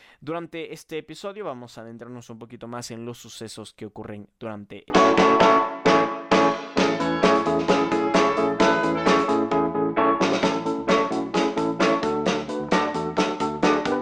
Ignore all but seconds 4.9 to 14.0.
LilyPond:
<<
  \new Staff \with { instrumentName = "Clean electric guitar" } { \time 4/4 \key a \major \tempo 4 = 131 <cis' e' a' cis''>8 <cis' e' a' cis''>8 <cis' e' a' cis''>8 r8 <a e' gis' cis''>8 r8 <a e' gis' cis''>8 r8 | r4 <a e' gis' cis''>16 r4. r16 <a e' gis' cis''>16 r8. | r4 <a e' gis' cis''>16 r4. r16 <a e' gis' cis''>16 r8. | r4 <cis' e' a' cis''>16 r4. r16 <cis' e' a' cis''>16 r8. |
r4 <d' fis' a' d''>16 r4. r16 <d' fis' a' d''>16 r8. | }
  \new Staff \with { instrumentName = "Horn section" } { \time 4/4 \key a \major r1 | <cis' e' a'>8 <cis' a' cis''>4 r8 <cis' e' a'>8 <cis' e' gis'>8 <cis' e' a'>8. r16 | <e' gis' b'>8. <cis' e' a'>8. r2 r8 | r1 |
r1 | }
  \new Staff \with { instrumentName = "Tine electric piano" } { \time 4/4 \key a \major <a cis' e' fis'>8 <a cis' e' fis'>8 <a cis' e' a'>8 r8 <a cis' e' gis'>8 r8 <a cis' e' gis' gis''>8 r8 | <a cis' e' gis'>8 <a cis' e' b'>8 <a cis' e' gis'>8 <a cis' e' gis'>8 <a cis' e' gis'>8 <a cis' e' gis'>8 <a cis' e' gis'>8 <a cis' e' gis'>8 | <a cis' e' a'>8 <a cis' e' b'>8 <a cis' e' gis'>8 <a cis' e' gis'>8 <a cis' e' gis'>8 <a cis' e' gis'>8 <a cis' e' a'>8 <a cis' e' fis'>8 | <a cis' e' a'>8 <a cis' e' a'>8 <a cis' e' a'>8 <a cis' e' fis'>8 <a cis' e' gis'>8 <a cis' e' a'>8 <a cis' e' a'>8 <a d' fis' a'>8~ |
<a d' fis' a'>8 <a d' fis' b'>8 <a d' fis' a'>8 <a d' fis' a'>8 <a d' fis' a'>8 <a d' fis' a'>8 <a d' fis' gis'>8 <b d' g' bes' b'>8 | }
  \new Staff \with { instrumentName = "Clean electric guitar" } { \time 4/4 \key a \major <a fis'>8 <a fis'>8 <a fis'>8 r2 r8 | r1 | r1 | r1 |
r1 | }
  \new Staff \with { instrumentName = "Fingered electric bass" } { \clef bass \time 4/4 \key a \major fis,,8 fis,,8 fis,,8 r8 a,,8 r8 a,,8 r8 | a,,8 e,8 a,8 e,8 a,,8 b,,8 cis,8 bes,,8 | a,,8 e,4 a,8 e,8 a,,8 b,,8 bes,,8 | a,,8. cis,8. b,,8 r8 a,,4 d,8~ |
d,8. d,16 fis,8 e,8 r8 d,4 g,,8 | }
  \new DrumStaff \with { instrumentName = "Drums" } \drummode { \time 4/4 <cymc bd sn>8 <bd sn>8 <bd sn>4 <bd sn>4 <cymc bd sn>4 | <hh bd sn>8 hh8 <hh sn>16 hh16 hh16 sn16 <hh bd sn>8 <hh bd>8 <hh sn>8 hh8 | <hh bd sn>8 hh8 <hh sn>16 hh16 hh8 bd4 r8 sn16 sn16 | <hh bd sn>8 hh8 <hh sn>8 hh8 <hh bd sn>8 <hh bd>8 <hh sn>8 <hh bd>8 |
<hh sn>8 hh8 <hh sn>8 hh8 <hh bd sn>8 <hh bd>8 <hh sn>8 <hh bd>8 | }
>>